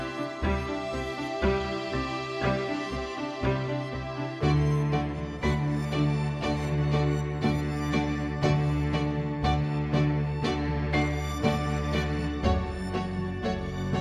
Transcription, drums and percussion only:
0.43 taiko
1.43 taiko
4.43 taiko
4.93 taiko mid
5.17 taiko mid
5.43 taiko
5.93 taiko mid
6.67 taiko mid
7.93 taiko mid
8.18 taiko mid
8.43 taiko
8.93 taiko mid
9.17 taiko mid
9.43 taiko
9.93 taiko mid
10.68 taiko mid
11.93 taiko mid
12.18 taiko mid
12.44 taiko
12.93 taiko mid
13.18 taiko mid
13.43 taiko
13.92 taiko mid

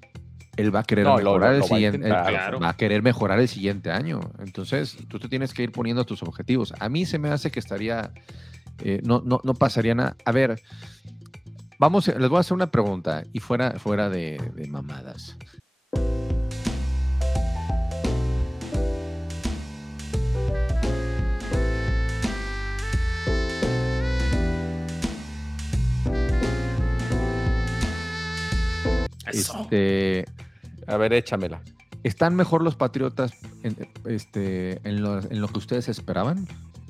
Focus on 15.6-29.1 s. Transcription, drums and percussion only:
15.96 kick, ride
16.30 kick
16.51 ride
16.65 snare, hi-hat pedal, ride
17.21 ride
17.35 kick, ride
17.70 kick
17.91 ride
18.05 snare, hi-hat pedal, ride
18.61 snare, ride
18.74 kick, ride
19.30 ride
19.44 snare, hi-hat pedal, ride
19.99 ride
20.14 kick, ride
20.48 kick
20.69 kick, ride
20.83 snare, hi-hat pedal, ride
21.19 kick
21.40 snare, ride
21.53 kick, ride
21.88 kick
22.09 ride
22.22 snare, hi-hat pedal, ride
22.79 ride
22.93 kick, ride
23.28 kick
23.50 ride
23.63 snare, hi-hat pedal, ride
24.20 snare, ride
24.33 kick, ride
24.89 ride
25.02 snare, hi-hat pedal, ride
25.59 ride
25.73 kick, ride
26.07 kick
26.29 kick, ride
26.43 snare, hi-hat pedal, ride
26.78 kick
26.99 snare, ride
27.12 kick, ride
27.47 kick
27.67 ride
27.81 snare, hi-hat pedal, ride
28.37 ride
28.52 kick, ride
28.86 kick

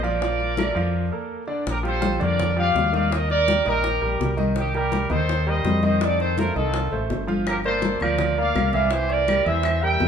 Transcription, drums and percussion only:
0.04 high bongo, high conga
0.22 high bongo, high conga
0.40 high bongo, high conga
0.57 high bongo, high conga, claves
0.76 high bongo, high conga
1.67 high bongo, high conga
1.85 high bongo, high conga
2.02 high bongo, high conga
2.21 high bongo, high conga, low conga
2.40 high bongo, high conga, low conga
2.57 high conga
2.76 high bongo, low bongo, high conga
2.94 high bongo, high conga
3.12 high bongo
3.30 high bongo, high conga
3.48 high bongo, high conga
3.66 high bongo, high conga
3.84 high bongo, high conga
4.02 high conga
4.20 high bongo, low bongo, high conga
4.38 high bongo, high conga
4.56 high bongo
4.74 high bongo
4.92 high bongo, high conga
5.10 high bongo, high conga, low conga
5.28 high bongo, high conga
5.47 high conga
5.65 high bongo, low bongo, high conga
5.83 high bongo, high conga
6.01 high bongo
6.19 high bongo, high conga
6.38 high bongo, high conga
6.56 high bongo, high conga
6.74 high bongo, high conga
6.93 high conga
7.10 high bongo, low bongo, high conga
7.28 high bongo, high conga
7.47 high bongo, high conga, claves
7.64 high bongo, high conga
7.82 high bongo, high conga
8.00 high bongo, high conga, low conga, claves
8.19 high bongo, high conga, low conga
8.37 high conga
8.55 high bongo, low bongo, high conga, claves
8.73 high bongo, high conga
8.91 high bongo
9.10 high bongo, high conga
9.28 high bongo, high conga, claves
9.46 high bongo, high conga
9.63 high bongo, high conga, claves
9.83 high conga
10.00 high bongo, low bongo, high conga

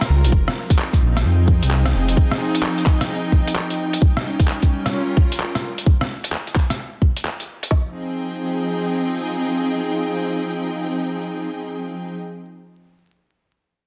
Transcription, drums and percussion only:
0.01 cross-stick, closed hi-hat
0.24 closed hi-hat
0.32 kick
0.48 cross-stick
0.70 kick, closed hi-hat
0.79 clap
0.93 kick, closed hi-hat
1.17 cross-stick, closed hi-hat
1.48 kick
1.63 closed hi-hat
1.71 clap
1.86 cross-stick, closed hi-hat
2.08 closed hi-hat
2.17 kick
2.31 cross-stick
2.55 closed hi-hat
2.63 clap
2.78 closed hi-hat
2.86 kick, clap
3.01 cross-stick, closed hi-hat
3.32 kick
3.47 closed hi-hat
3.56 clap
3.70 closed hi-hat
3.93 closed hi-hat
4.02 kick
4.17 cross-stick
4.40 kick, closed hi-hat
4.48 clap
4.62 kick, closed hi-hat
4.86 cross-stick, closed hi-hat
5.17 kick
5.32 closed hi-hat
5.40 clap
5.55 cross-stick, closed hi-hat
5.78 closed hi-hat
5.86 kick
6.01 cross-stick
6.24 closed hi-hat
6.32 clap
6.47 closed hi-hat
6.56 kick, clap
6.70 cross-stick, closed hi-hat
7.02 kick
7.17 closed hi-hat
7.25 clap
7.40 closed hi-hat
7.63 closed hi-hat
7.71 kick, snare, open hi-hat

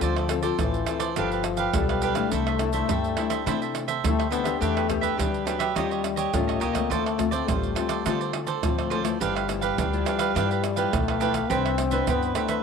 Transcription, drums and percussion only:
0.01 pandeiro, maracas, surdo
0.16 pandeiro, tamborim, maracas
0.29 pandeiro, tamborim, maracas
0.43 pandeiro, maracas
0.59 pandeiro, tamborim, maracas, surdo
0.74 pandeiro, maracas
0.87 pandeiro, tamborim, maracas
1.00 pandeiro, tamborim, maracas
1.16 pandeiro, tamborim, maracas, surdo
1.32 pandeiro, maracas
1.44 pandeiro, tamborim, maracas
1.57 pandeiro, maracas
1.74 pandeiro, tamborim, maracas, surdo
1.89 pandeiro, tamborim, maracas
2.02 pandeiro, maracas
2.15 pandeiro, tamborim, maracas
2.31 pandeiro, maracas, surdo
2.47 pandeiro, tamborim, maracas
2.59 pandeiro, tamborim, maracas
2.73 pandeiro, maracas
2.89 pandeiro, tamborim, maracas, surdo
3.04 pandeiro, maracas
3.17 pandeiro, tamborim
3.30 pandeiro, tamborim, maracas
3.47 pandeiro, tamborim, maracas, surdo
3.62 pandeiro, maracas
3.75 pandeiro, tamborim, maracas
3.88 pandeiro, maracas
4.04 pandeiro, tamborim, maracas, surdo
4.20 pandeiro, tamborim, maracas
4.32 pandeiro, maracas
4.45 pandeiro, tamborim, maracas
4.62 pandeiro, maracas, surdo
4.77 pandeiro, tamborim, maracas
4.90 pandeiro, tamborim, maracas, surdo
5.03 pandeiro, maracas
5.19 pandeiro, tamborim, maracas, surdo
5.34 pandeiro, maracas
5.47 pandeiro, tamborim, maracas
5.60 pandeiro, tamborim, maracas
5.76 pandeiro, tamborim, maracas, surdo
5.91 pandeiro, maracas
6.04 pandeiro, tamborim, maracas
6.17 pandeiro, maracas
6.34 pandeiro, tamborim, maracas, surdo
6.49 pandeiro, tamborim, maracas
6.61 pandeiro, maracas
6.75 pandeiro, tamborim, maracas
6.91 pandeiro, maracas, surdo
7.06 pandeiro, tamborim, maracas
7.19 pandeiro, tamborim, maracas, surdo
7.32 pandeiro, maracas
7.48 pandeiro, tamborim, maracas, surdo
7.63 pandeiro, maracas
7.76 pandeiro, tamborim, maracas
7.89 pandeiro, tamborim, maracas
8.06 pandeiro, tamborim, maracas, surdo
8.21 pandeiro, maracas
8.33 pandeiro, tamborim
8.47 pandeiro, maracas
8.63 pandeiro, tamborim, maracas, surdo
8.79 pandeiro, tamborim, maracas
8.91 pandeiro
9.05 pandeiro, tamborim, maracas
9.21 pandeiro, maracas, surdo
9.36 pandeiro, tamborim, maracas
9.49 pandeiro, tamborim, maracas
9.62 pandeiro, maracas
9.78 pandeiro, tamborim, maracas, surdo
9.93 pandeiro, maracas
10.06 pandeiro, tamborim, maracas
10.19 pandeiro, tamborim, maracas
10.36 pandeiro, tamborim, maracas, surdo
10.51 pandeiro, maracas
10.64 pandeiro, tamborim, maracas
10.77 pandeiro, maracas
10.93 pandeiro, tamborim, maracas, surdo
11.08 pandeiro, tamborim, maracas
11.21 pandeiro, maracas
11.34 pandeiro, tamborim, maracas
11.50 pandeiro, maracas, surdo
11.66 pandeiro, tamborim, maracas
11.78 pandeiro, tamborim, maracas
11.91 pandeiro, maracas
12.07 pandeiro, tamborim, maracas, surdo
12.23 pandeiro, maracas
12.35 pandeiro, tamborim, maracas
12.48 pandeiro, tamborim, maracas

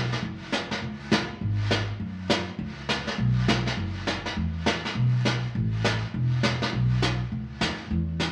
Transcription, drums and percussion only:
0.12 snare
0.23 brush sweep
0.52 snare, hi-hat pedal
0.71 snare
0.82 brush sweep
1.12 snare, hi-hat pedal
1.41 brush sweep
1.71 snare, hi-hat pedal
2.00 brush sweep
2.30 snare, hi-hat pedal
2.59 brush sweep
2.89 snare, hi-hat pedal
3.07 snare
3.19 brush sweep
3.48 snare, hi-hat pedal
3.66 snare
3.77 brush sweep
4.07 snare, hi-hat pedal
4.26 snare
4.37 brush sweep
4.66 snare, hi-hat pedal
4.85 snare
4.96 brush sweep
5.25 snare, hi-hat pedal
5.55 brush sweep
5.84 snare, hi-hat pedal
6.14 brush sweep
6.43 snare, hi-hat pedal
6.62 snare
6.73 brush sweep
7.02 snare, hi-hat pedal
7.31 brush sweep
7.61 snare, hi-hat pedal
7.91 brush sweep
8.20 snare, hi-hat pedal

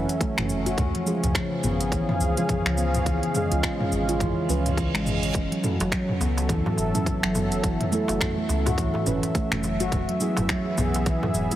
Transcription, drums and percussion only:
0.09 closed hi-hat, shaker
0.21 kick, closed hi-hat, shaker
0.38 finger snap, mid tom
0.49 shaker
0.66 closed hi-hat, shaker
0.78 kick, closed hi-hat, mid tom, shaker
0.95 closed hi-hat
1.07 shaker
1.24 closed hi-hat, mid tom, shaker
1.35 finger snap, kick, closed hi-hat, shaker
1.64 mid tom, shaker
1.81 closed hi-hat, shaker
1.92 kick, closed hi-hat, shaker
2.09 mid tom
2.21 shaker
2.37 closed hi-hat, shaker
2.49 kick, closed hi-hat, mid tom, shaker
2.66 finger snap
2.78 shaker
2.94 closed hi-hat, mid tom, shaker
3.06 kick, closed hi-hat, shaker
3.23 closed hi-hat
3.35 mid tom, shaker
3.52 closed hi-hat, shaker
3.63 finger snap, kick, closed hi-hat, shaker
3.80 mid tom
3.92 shaker
4.09 closed hi-hat, shaker
4.20 kick, closed hi-hat, mid tom, shaker
4.49 shaker
4.66 closed hi-hat, mid tom, shaker
4.77 kick, closed hi-hat, shaker
4.95 finger snap, closed hi-hat
5.06 mid tom, shaker
5.23 closed hi-hat, shaker
5.35 kick, closed hi-hat, shaker
5.52 closed hi-hat
5.64 mid tom, shaker
5.80 closed hi-hat, darbuka tek, shaker
5.92 finger snap, kick, closed hi-hat, shaker
6.09 mid tom
6.21 darbuka tek, shaker
6.38 closed hi-hat, darbuka tek, shaker
6.49 kick, closed hi-hat, mid tom, shaker
6.66 darbuka tek, darbuka dum
6.78 darbuka tek, shaker
6.95 closed hi-hat, mid tom, shaker
7.06 kick, closed hi-hat, shaker
7.23 finger snap
7.35 mid tom, darbuka ka, shaker
7.52 closed hi-hat, shaker
7.64 kick, closed hi-hat, shaker
7.81 closed hi-hat, mid tom
7.93 shaker
8.08 closed hi-hat, darbuka tek, shaker
8.21 finger snap, kick, closed hi-hat, mid tom, shaker
8.49 darbuka tek, shaker
8.66 closed hi-hat, mid tom, darbuka ka, darbuka tek, darbuka dum, shaker
8.78 kick, closed hi-hat, shaker
8.94 darbuka tek, darbuka dum
9.06 mid tom, shaker
9.23 closed hi-hat, darbuka ka, shaker
9.35 kick, closed hi-hat, shaker
9.52 finger snap, mid tom
9.63 darbuka ka, shaker
9.80 closed hi-hat, darbuka ka, shaker
9.92 kick, closed hi-hat, mid tom, shaker
10.09 closed hi-hat
10.20 shaker
10.37 closed hi-hat, mid tom, darbuka tek, shaker
10.49 finger snap, kick, closed hi-hat, shaker
10.78 mid tom, darbuka tek, shaker
10.94 closed hi-hat, darbuka tek, shaker
11.06 kick, closed hi-hat, shaker
11.23 mid tom, darbuka tek, darbuka dum
11.34 darbuka tek, shaker
11.51 closed hi-hat, shaker

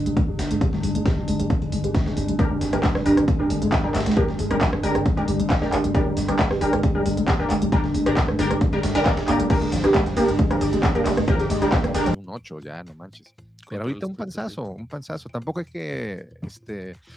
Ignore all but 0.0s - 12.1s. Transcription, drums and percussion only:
0.06 closed hi-hat
0.17 kick, closed hi-hat
0.39 snare, closed hi-hat, open hi-hat
0.51 closed hi-hat
0.61 kick, closed hi-hat
0.73 snare
0.83 closed hi-hat, open hi-hat
0.95 closed hi-hat
1.06 kick, snare, closed hi-hat
1.28 closed hi-hat, open hi-hat
1.40 closed hi-hat
1.50 kick, closed hi-hat
1.62 closed hi-hat
1.72 closed hi-hat, open hi-hat
1.84 closed hi-hat
1.94 kick, snare, closed hi-hat
2.06 snare
2.17 closed hi-hat, open hi-hat
2.28 closed hi-hat
2.39 kick, closed hi-hat
2.61 snare, closed hi-hat, open hi-hat
2.73 cross-stick, closed hi-hat
2.83 kick, snare, clap, closed hi-hat
2.95 cross-stick, snare
3.06 closed hi-hat, open hi-hat
3.17 cross-stick, closed hi-hat
3.28 kick, closed hi-hat
3.50 closed hi-hat, open hi-hat
3.62 closed hi-hat
3.72 kick, snare, clap, closed hi-hat
3.95 snare, clap, closed hi-hat, open hi-hat
4.00 snare, closed hi-hat
4.06 snare, closed hi-hat
4.11 snare, closed hi-hat
4.17 kick, closed hi-hat
4.28 snare
4.39 closed hi-hat, open hi-hat
4.51 cross-stick, closed hi-hat
4.61 kick, snare, clap, closed hi-hat
4.73 cross-stick
4.83 closed hi-hat, open hi-hat
4.95 cross-stick, closed hi-hat
5.06 kick, closed hi-hat
5.17 closed hi-hat
5.28 closed hi-hat, open hi-hat
5.40 closed hi-hat
5.50 kick, snare, clap, closed hi-hat
5.62 snare
5.72 clap, closed hi-hat, open hi-hat
5.84 closed hi-hat
5.95 kick, closed hi-hat
6.17 snare, closed hi-hat, open hi-hat
6.28 cross-stick, closed hi-hat
6.39 kick, snare, clap, closed hi-hat
6.51 cross-stick, snare
6.61 closed hi-hat, open hi-hat
6.73 cross-stick, closed hi-hat
6.83 kick, closed hi-hat
7.06 closed hi-hat, open hi-hat
7.17 closed hi-hat
7.28 kick, snare, clap, closed hi-hat
7.50 clap, closed hi-hat, open hi-hat
7.62 closed hi-hat
7.72 kick, closed hi-hat
7.84 snare
7.94 closed hi-hat, open hi-hat
8.06 cross-stick, closed hi-hat
8.17 kick, snare, clap, closed hi-hat
8.28 cross-stick
8.39 closed hi-hat, open hi-hat
8.51 cross-stick, closed hi-hat
8.61 kick, closed hi-hat
8.73 closed hi-hat
8.83 snare, closed hi-hat, open hi-hat
8.95 snare, closed hi-hat
9.06 kick, snare, clap, closed hi-hat
9.17 snare, closed hi-hat
9.28 clap, closed hi-hat, open hi-hat
9.40 closed hi-hat
9.50 kick, closed hi-hat, crash
9.62 closed hi-hat
9.72 snare, closed hi-hat, open hi-hat, ride
9.84 cross-stick, closed hi-hat
9.94 kick, snare, clap, closed hi-hat
10.06 snare, closed hi-hat
10.17 closed hi-hat, open hi-hat, ride
10.28 closed hi-hat
10.39 kick, closed hi-hat
10.51 cross-stick, closed hi-hat
10.61 closed hi-hat, open hi-hat, ride
10.73 closed hi-hat
10.83 kick, snare, clap, closed hi-hat
10.95 closed hi-hat
11.06 clap, closed hi-hat, open hi-hat, ride
11.17 cross-stick, closed hi-hat
11.28 kick, closed hi-hat
11.39 snare, closed hi-hat
11.50 closed hi-hat, open hi-hat, ride
11.62 closed hi-hat
11.72 kick, snare, clap, closed hi-hat
11.84 cross-stick, closed hi-hat
11.94 closed hi-hat, open hi-hat, ride
12.06 closed hi-hat

